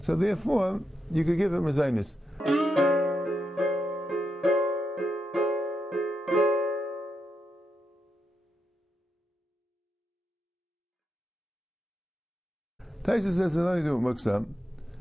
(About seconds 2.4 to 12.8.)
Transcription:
2.44 2.74 F#3 medium
2.44 2.76 D#4 soft
2.44 2.78 D#4 loud
2.44 2.76 G#4 medium
2.44 2.75 D#5 medium
2.76 4.40 F3 medium
2.76 4.41 C#4 loud
2.76 3.25 F4 medium
2.76 3.25 G#4 medium
2.76 3.24 C5 medium
2.76 3.25 C#5 medium
3.25 3.57 F4 soft
3.25 3.57 G#4 soft
3.25 3.57 C5 soft
3.57 4.10 F4 medium
3.57 4.09 G#4 medium
3.57 4.08 C5 medium
3.57 4.09 C#5 medium
4.09 4.43 F4 soft
4.09 4.43 G#4 medium
4.09 4.43 C5 medium
4.43 4.98 F4 medium
4.43 4.97 G#4 medium
4.43 4.96 C5 medium
4.43 4.98 C#5 medium
4.97 5.33 F4 soft
4.97 5.34 G#4 medium
4.97 5.34 C5 medium
5.34 5.92 F4 medium
5.34 5.91 G#4 medium
5.34 5.91 C5 medium
5.34 5.92 C#5 medium
5.92 6.30 F4 soft
5.92 6.30 G#4 soft
5.92 6.26 C5 medium
6.28 10.95 F4 medium
6.28 10.92 C5 medium
6.34 10.98 G#4 medium
6.34 11.01 C#5 medium

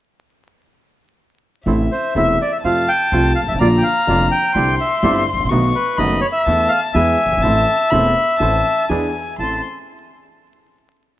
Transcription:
1.66 1.86 A1 medium
1.66 1.87 A2 medium
1.66 1.86 C3 medium
1.66 1.87 E3 medium
1.66 1.87 A3 soft
1.66 1.87 A3 medium
1.66 1.87 C4 soft
1.66 1.87 E4 medium
1.66 2.60 E5 medium
1.92 2.14 C5 medium
2.14 2.36 E1 medium
2.14 2.36 E2 medium
2.14 2.36 C3 medium
2.14 2.36 E3 medium
2.14 2.35 A3 medium
2.14 2.36 A3 medium
2.14 2.36 C4 medium
2.14 2.35 E4 medium
2.14 2.36 E4 medium
2.14 2.39 E5 medium
2.42 2.52 D5 medium
2.52 2.57 E5 medium
2.63 2.84 F2 medium
2.63 2.84 C3 medium
2.63 2.85 F3 medium
2.63 2.84 A3 medium
2.63 2.85 A3 soft
2.63 2.84 C4 medium
2.63 2.84 F4 medium
2.63 2.85 F4 medium
2.63 2.89 F5 medium
2.63 3.60 A5 medium
2.88 3.33 G5 medium
3.11 3.32 C2 medium
3.11 3.33 C2 medium
3.11 3.33 C3 medium
3.11 3.33 F3 medium
3.11 3.32 A3 medium
3.11 3.33 A3 medium
3.11 3.32 C4 soft
3.11 3.32 F4 medium
3.11 3.33 F4 medium
3.35 3.41 F5 medium
3.42 3.47 G1 soft
3.42 3.48 G1 soft
3.48 3.53 G#1 soft
3.48 3.54 G#1 medium
3.48 3.53 E5 medium
3.54 3.60 A1 medium
3.59 3.80 A#1 medium
3.59 3.80 A#2 medium
3.59 3.80 D3 medium
3.59 3.80 F3 medium
3.59 3.80 A#3 medium
3.59 3.80 D4 medium
3.59 3.80 F4 medium
3.59 3.68 D5 medium
3.59 4.54 A#5 medium
3.77 3.84 G5 medium
3.83 4.28 F5 medium
4.07 4.28 F1 medium
4.07 4.27 F2 medium
4.07 4.28 D3 medium
4.07 4.27 F3 medium
4.07 4.27 A#3 medium
4.07 4.28 A#3 medium
4.07 4.28 D4 medium
4.07 4.28 F4 medium
4.31 4.75 G5 medium
4.55 4.75 C2 medium
4.55 4.75 C3 medium
4.55 4.75 D3 medium
4.55 4.75 G3 medium
4.55 4.75 C4 medium
4.55 4.75 D4 medium
4.55 4.75 E4 medium
4.55 5.51 C6 medium
4.80 5.24 E5 medium
5.02 5.23 G1 medium
5.02 5.22 G2 medium
5.02 5.22 D3 medium
5.02 5.23 G3 medium
5.02 5.22 C4 medium
5.02 5.23 D4 medium
5.02 5.23 E4 medium
5.33 5.38 G#1 soft
5.33 5.39 G#1 soft
5.39 5.44 A1 medium
5.39 5.45 A1 medium
5.44 5.50 A#1 medium
5.49 5.70 B1 medium
5.49 5.71 B1 medium
5.49 5.71 B2 medium
5.49 5.71 D#3 medium
5.49 5.70 A3 medium
5.49 5.71 A3 soft
5.49 5.70 B3 medium
5.49 5.71 B3 medium
5.49 5.70 D#4 medium
5.49 5.71 F#4 medium
5.49 5.99 C#6 medium
5.75 5.99 B4 medium
5.97 6.18 F#1 medium
5.97 6.19 F#1 medium
5.97 6.19 F#2 medium
5.97 6.19 D#3 medium
5.97 6.18 A3 medium
5.97 6.19 A3 medium
5.97 6.18 B3 medium
5.97 6.19 B3 medium
5.97 6.18 D#4 medium
5.97 6.19 F#4 medium
5.97 6.20 D#5 medium
5.97 6.46 B5 medium
6.21 6.27 C#5 medium
6.32 6.71 E5 medium
6.46 6.67 E2 medium
6.46 6.68 E2 medium
6.46 6.67 E3 medium
6.46 6.66 A3 medium
6.46 6.68 A3 medium
6.46 6.66 B3 medium
6.46 6.67 B3 medium
6.46 6.66 E4 medium
6.46 6.68 A4 medium
6.46 6.96 A5 medium
6.68 6.80 F5 medium
6.93 7.15 E2 medium
6.93 7.15 E3 medium
6.93 7.15 G#3 medium
6.93 7.15 B3 medium
6.93 7.15 E4 medium
6.93 7.15 G#4 medium
6.93 8.85 E5 medium
6.93 7.43 G#5 medium
7.25 7.31 F#1 soft
7.31 7.37 G1 medium
7.37 7.43 G#1 medium
7.42 7.64 A1 medium
7.42 7.64 A2 medium
7.42 7.63 E3 medium
7.42 7.64 A3 medium
7.42 7.63 C4 soft
7.42 7.64 C4 medium
7.42 7.64 E4 medium
7.42 7.64 A4 medium
7.42 7.92 A5 medium
7.90 8.12 E1 medium
7.90 8.12 E2 medium
7.90 8.12 E3 medium
7.90 8.12 A3 medium
7.90 8.12 C4 medium
7.90 8.12 E4 medium
7.90 8.12 A4 medium
7.90 8.38 B5 medium
8.39 8.61 A1 medium
8.39 8.61 A2 medium
8.39 8.61 E3 medium
8.39 8.61 A3 medium
8.39 8.61 C4 soft
8.39 8.61 C4 medium
8.39 8.61 E4 medium
8.39 8.61 A4 medium
8.39 8.91 A5 medium
8.89 9.10 E2 medium
8.89 9.11 E2 medium
8.89 9.11 E3 medium
8.89 9.10 G#3 medium
8.89 9.11 B3 medium
8.89 9.10 D4 medium
8.89 9.11 D4 medium
8.89 9.11 E4 medium
8.89 9.10 G#4 medium
8.89 9.38 G#5 medium
9.38 9.59 A1 soft
9.38 9.59 A3 soft
9.38 9.59 C4 soft
9.38 9.59 E4 soft
9.38 9.60 A4 soft
9.38 9.62 A5 medium
9.38 9.61 C6 medium

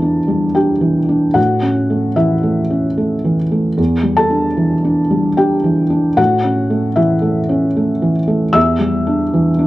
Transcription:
0.00 1.33 E2 soft
0.00 0.19 E3 soft
0.00 0.28 G3 soft
0.00 0.02 D4 soft
0.00 0.45 D4 soft
0.00 0.52 A4 soft
0.00 0.56 A5 medium
0.28 0.72 G3 soft
0.55 0.99 D4 soft
0.55 1.33 G4 soft
0.55 1.36 G5 soft
0.81 1.25 E3 soft
1.09 1.36 D4 soft
1.34 3.73 A2 soft
1.34 2.13 F#4 medium
1.34 2.17 F#5 medium
1.62 2.06 C#4 soft
1.90 2.34 A3 soft
2.16 2.60 E3 soft
2.16 3.34 E4 soft
2.16 3.38 E5 medium
2.43 2.87 A3 soft
2.70 3.14 C#4 soft
2.98 3.41 A3 soft
3.24 3.67 E3 soft
3.51 3.78 A3 soft
3.77 6.14 E2 soft
4.03 4.47 G3 soft
4.16 5.35 A4 medium
4.16 5.38 A5 medium
4.30 4.74 D4 soft
4.57 5.01 E3 soft
4.84 5.28 D4 soft
5.10 5.54 G3 soft
5.37 5.81 D4 soft
5.37 6.14 G4 soft
5.37 6.17 G5 medium
5.64 6.07 E3 soft
5.90 6.17 D4 soft
6.17 8.51 A2 soft
6.17 6.93 F#4 medium
6.17 6.97 F#5 medium
6.44 6.86 C#4 soft
6.70 7.13 A3 soft
6.96 7.39 E3 soft
6.96 8.12 E4 soft
6.96 8.15 E5 medium
7.22 7.65 A3 soft
7.49 7.92 C#4 soft
7.77 8.19 A3 soft
8.02 8.44 E3 soft
8.28 8.55 A3 soft
8.53 9.67 E2 soft
8.53 9.67 E5 medium
8.53 9.67 E6 medium
8.79 9.23 G3 soft
9.06 9.49 D4 soft
9.34 9.67 E3 soft
9.59 9.67 D4 soft

